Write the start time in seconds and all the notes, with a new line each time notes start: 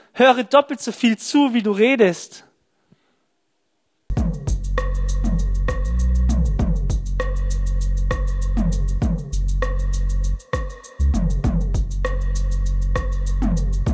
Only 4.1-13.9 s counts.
4.17 kick, mid tom, cabasa
4.34 cabasa
4.47 F#1, kick, cabasa
4.64 cabasa
4.78 cross-stick, cabasa
4.95 cabasa
5.09 cabasa
5.24 mid tom, cabasa
5.39 cabasa
5.55 cabasa
5.68 kick, cross-stick, cabasa
5.84 B1, cabasa
6.00 cabasa
6.15 cabasa
6.29 mid tom, cabasa
6.45 F#1, cabasa
6.59 F#1, kick, mid tom, cabasa
6.76 cabasa
6.90 kick, cabasa
7.06 cabasa
7.20 cross-stick, cabasa
7.36 cabasa
7.51 cabasa
7.67 cabasa
7.81 cabasa
7.97 cabasa
8.11 kick, cross-stick, cabasa
8.27 cabasa
8.42 cabasa
8.57 mid tom, cabasa
8.72 cabasa
8.88 cabasa
9.02 kick, mid tom, cabasa
9.18 cabasa
9.32 F#1, cabasa
9.48 cabasa
9.62 cross-stick, cabasa
9.79 cabasa
9.94 cabasa
10.10 cabasa
10.24 cabasa
10.40 cabasa
10.53 kick, cross-stick, cabasa
10.70 cabasa
10.84 cabasa
10.99 C#2, cabasa
11.14 F#1, mid tom, cabasa
11.30 cabasa
11.44 F#1, kick, mid tom, cabasa
11.61 cabasa
11.74 kick, cabasa
11.91 cabasa
12.05 cross-stick, cabasa
12.21 cabasa
12.36 cabasa
12.51 cabasa
12.66 cabasa
12.82 cabasa
12.96 kick, cross-stick, cabasa
13.12 cabasa
13.27 cabasa
13.42 mid tom, cabasa
13.57 cabasa
13.73 cabasa
13.86 kick, mid tom, cabasa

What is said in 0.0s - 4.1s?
Höre doppelt so viel zu, wie du redest.